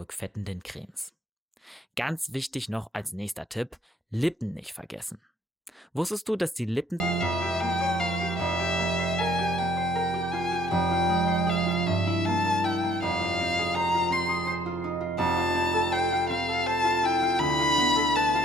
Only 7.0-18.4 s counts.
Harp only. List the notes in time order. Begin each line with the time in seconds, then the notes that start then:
Already playing: F1 F2 G#3 C4 G#4 C5
7.03 F4
7.22 F2
7.42 G4
7.61 A#3
7.81 C#5
8.00 A#4
8.21 G4
8.39 F1 F2
8.59 G4
8.79 A#3
8.99 C5
9.20 A#4
9.39 G4
9.58 A#3
9.77 C5
9.95 A#4
10.14 G4
10.33 F4
10.52 G4
10.71 F1 F2
10.91 F4
11.09 G#3
11.27 C5
11.47 G#4
11.66 F4
11.86 G2
12.07 E4
12.28 A#3
12.45 A#4
12.64 E4
12.83 A#3
13.02 F1 F2
13.21 F4
13.40 C4
13.59 G#4
13.76 C5
13.94 F4
14.11 C4
14.29 G#4
14.47 C5
14.66 F4
14.84 D#4
15.01 F4
15.18 F1 F2
15.37 F4
15.55 C4
15.74 A4
15.92 C5
16.12 F4
16.30 C4
16.49 A4
16.66 C5
16.85 F4
17.03 E4
17.22 F4
17.39 D2
17.59 F4
17.77 B3
17.96 A4
18.16 B4
18.35 F4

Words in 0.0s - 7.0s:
rückfettenden Cremes. Ganz wichtig noch als nächster Tipp, Lippen nicht vergessen. Wusstest du, dass die Lippen